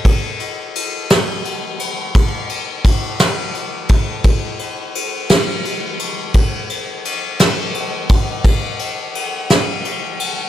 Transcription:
\new DrumStaff \with { instrumentName = "Drums" } \drummode { \time 6/8 \tempo 4. = 57 <bd cymr>8 cymr8 cymr8 <cymr sn>8 cymr8 cymr8 | <bd cymr>8 cymr8 <bd cymr>8 <cymr sn>8 cymr8 <bd cymr>8 | <bd cymr>8 cymr8 cymr8 <cymr sn>8 cymr8 cymr8 | <bd cymr>8 cymr8 cymr8 <cymr sn>8 cymr8 <bd cymr>8 |
<bd cymr>8 cymr8 cymr8 <cymr sn>8 cymr8 cymr8 | }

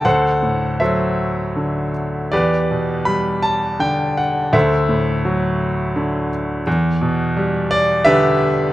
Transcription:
<<
  \new Staff \with { instrumentName = "Grand piano" } { \time 3/4 \key e \minor \tempo 4 = 83 << { fis''4 e''4. r8 | d''4 b''8 a''8 g''8 fis''8 | e''2~ e''8 r8 | r4. d''8 e''4 | } \\ { <a' c''>4 <a' c''>4. r8 | <g' b'>4. r4. | <a' c''>2~ <a' c''>8 r8 | r2 <g' b'>4 | } >> }
  \new Staff \with { instrumentName = "Grand piano" } { \clef bass \time 3/4 \key e \minor d,8 a,8 fis4 d4 | e,8 b,8 g4 d4 | d,8 a,8 fis4 d4 | e,8 b,8 g4 d4 | }
>>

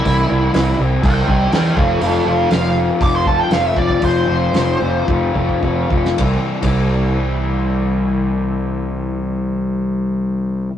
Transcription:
<<
  \new Staff \with { instrumentName = "Lead electric guitar" } { \time 4/4 \key c \major \tempo 4 = 111 e'4. r8 <bes' g''>8 <bes' g''>8 <bes' g''>8 <a' f''>8 | <a' f''>8 <a' f''>8 f''8 r8 d'''16 c'''16 a''16 g''16 f''16 e''16 d''8 | c''2 r2 | r1 |
r1 | }
  \new Staff \with { instrumentName = "Overdriven electric guitar" } { \clef bass \time 4/4 \key c \major <c e g c' e'>8 <c e g c' e'>8 <c e g c' e'>8 <c e g c' e'>8 <c e g c' e'>8 <c e g c' e'>8 <c e g c' e'>8 <f, c f a c' f'>8 | <f, c f a c' f'>8 <f, c f a c' f'>8 <f, c f a c' f'>8 <f, c f a c' f'>8 <f, c f a c' f'>8 <f, c f a c' f'>8 <f, c f a c' f'>8 <f, c f a c' f'>8 | <f, c f a c' f'>8 <f, c f a c' f'>8 <f, c f a c' f'>8 <f, c f a c' f'>8 <f, c f a c' f'>8 <f, c f a c' f'>8 <f, c f a c' f'>8 <f, c f a c' f'>8 | <c e g c' e'>16 r8 <c e g c' e'>2.~ <c e g c' e'>16~ |
<c e g c' e'>1 | }
  \new Staff \with { instrumentName = "Picked electric bass" } { \clef bass \time 4/4 \key c \major c,8 c,8 c,8 c,8 c,8 c,8 e,8 f,,8 | f,,8 f,,8 f,,4 f,,4 f,,8 f,,8 | f,,8 f,,8 f,,8 f,,8 f,,8 f,,8 f,,8 f,,8 | c,16 r8 c,2.~ c,16~ |
c,1 | }
  \new DrumStaff \with { instrumentName = "Drums" } \drummode { \time 4/4 <hho bd>4 <hho sn>4 <hho bd>8 bd8 <hho sn>8 bd8 | hho4 <hho sn>4 <hho bd>8 bd8 <hho sn>8 bd16 bd16 | <hho bd>4 <hho sn>4 bd8 bd16 bd16 bd8 bd16 sn16 | <bd cymr>8. <bd cymr>16 r4 r4 r4 |
r4 r4 r4 r4 | }
>>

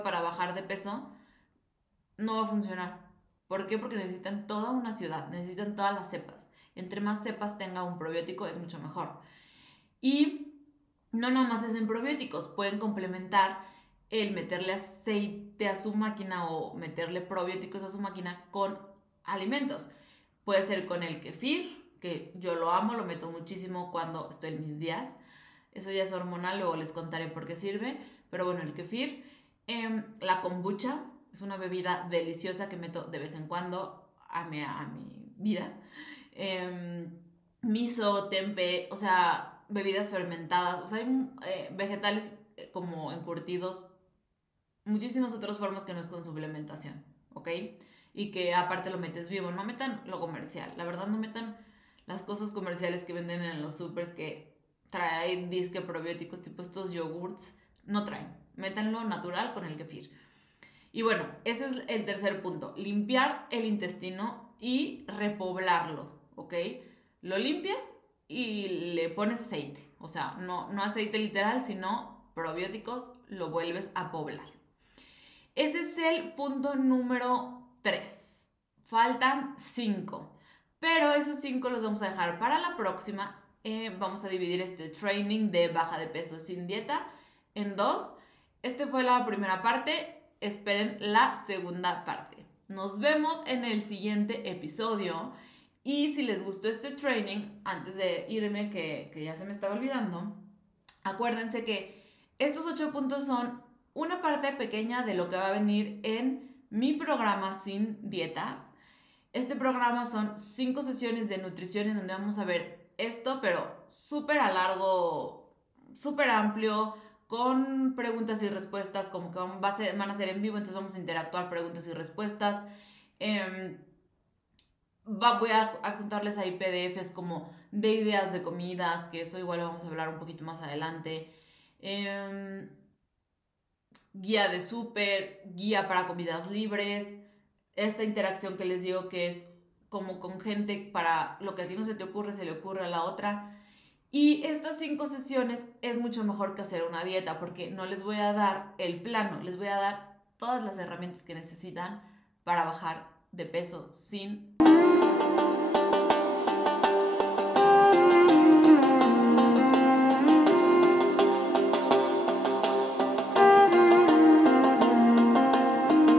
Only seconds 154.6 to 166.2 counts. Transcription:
<<
  \new Staff \with { instrumentName = "Horsehead fiddle" } { \time 4/4 \tempo 4 = 83 f'4 r2. | g'8 f'8 ees'8 c'8 bes8. c'8. ees'8 | f'4 r2. | g'8 f'8 ees'8 c'8 bes8. c'8. ees'8 | }
  \new Staff \with { instrumentName = "Shamisen" } { \clef bass \time 4/4 <g d'>8 <g d'>16 <g d'>16 <g d'>8 <g d'>16 <g d'>16 <g d'>8 <g d'>16 <g d'>16 <g d'>8 <g d'>16 <g d'>16 | <f c'>8 <f c'>16 <f c'>16 <f c'>8 <f c'>16 <f c'>16 <f c'>8 <f c'>16 <f c'>16 <f c'>8 <f c'>16 <f c'>16 | <c g>8 <c g>16 <c g>16 <c g>8 <c g>16 <c g>16 <c g>8 <c g>16 <c g>16 <c g>8 <c g>16 <c g>16 | <bes f'>8 <bes f'>16 <bes f'>16 <bes f'>8 <bes f'>16 <bes f'>16 <bes f'>8 <bes f'>16 <bes f'>16 <bes f'>8 <bes f'>16 <bes f'>16 | }
>>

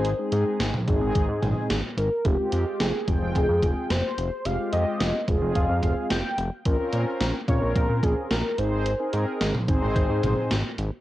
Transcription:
<<
  \new Staff \with { instrumentName = "Soft synth lead" } { \time 4/4 \key f \minor \tempo 4 = 109 c''8 r2. bes'8 | g'4 aes'4 aes'4 c''4 | f''8 ees''4 r8 f''4 g''8. r16 | r4. des''8 bes'8 aes'8 bes'8 c''8~ |
c''8 r2. r8 | }
  \new Staff \with { instrumentName = "Analog polysynth" } { \time 4/4 \key f \minor r16 <aes c' ees' aes'>4 r16 <aes c' ees' aes'>4. r4 | <aes c' f' g'>16 <aes c' f' g'>4 r16 <aes c' f' g''>4. r4 | <aes c' f' g'>16 <aes c' f' g'>4 r16 <aes c' f' aes'>4. r4 | <c' des' f' bes'>16 <c' des' f' bes'>4 r16 <c' des' f' bes'>4. r8 <c' ees' aes' c''>8 |
r16 <c' ees' aes' bes'>4 r16 <c' ees' aes' c''>4. r4 | }
  \new Staff \with { instrumentName = "Analog synth bass" } { \clef bass \time 4/4 \key f \minor aes,,16 r16 aes,16 r16 aes,,16 r16 aes,,16 aes,,16 aes,,16 aes,16 aes,,16 r16 aes,,16 r16 aes,,16 r16 | f,,16 r16 f,16 r16 f,,16 r16 f,,16 f,,16 f,,16 f,16 f,,16 r16 f,,16 r16 f,,16 r16 | f,,16 r16 f,16 r16 f,,16 r16 f,,16 f,,16 f,,16 f,16 f,,16 r16 f,,16 r16 f,,16 r16 | bes,,16 r16 bes,16 r16 bes,,16 r16 bes,,16 bes,,16 bes,,16 bes,16 bes,,16 r16 bes,,16 r16 aes,,8~ |
aes,,16 r16 aes,16 r16 aes,,16 r16 aes,,16 aes,,16 aes,,16 aes,16 aes,,16 r16 aes,,16 r16 aes,,16 r16 | }
  \new DrumStaff \with { instrumentName = "Drums" } \drummode { \time 4/4 hh8 hh8 <hh sn>16 toml16 <hh bd>8 <hh bd>8 <hh toml>8 <hh sn>8 hh8 | <hh bd>8 hh8 <hh sn>8 <hh bd>8 <hh bd>8 <hh bd>8 <hh sn>8 hh8 | hh8 hh8 <hh sn>8 <hh bd>8 <hh bd>8 <hh bd>8 <hh sn>8 hh8 | <hh bd>8 hh8 <hh sn>8 <hh bd>8 <hh bd>8 <hh bd>8 <hh sn>8 hh8 |
hh8 hh8 <hh sn>16 toml16 <hh bd>8 <hh bd>8 <hh toml>8 <hh sn>8 hh8 | }
>>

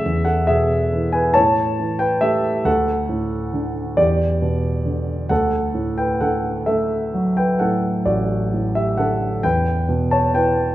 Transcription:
<<
  \new Staff \with { instrumentName = "Grand piano" } { \time 6/8 \key d \major \tempo 4. = 45 <gis' e''>16 <a' fis''>16 <gis' e''>8. <b' gis''>16 <cis'' a''>8. <b' g''>16 <g' e''>8 | <a' fis''>4. <g' d''>4. | <a' fis''>8. <b' g''>16 <a' fis''>8 <a' e''>8. <b' g''>16 <a' fis''>8 | <fis' d''>8. <g' e''>16 <a' fis''>8 <b' g''>8. <cis'' a''>16 <b' g''>8 | }
  \new Staff \with { instrumentName = "Grand piano" } { \clef bass \time 6/8 \key d \major e,8 b,8 e8 a,8 e8 a8 | d,8 a,8 d8 e,8 b,8 d8 | d,8 a,8 d8 a8 fis8 a,8 | a,,8 a,8 d8 e,8 b,8 e8 | }
>>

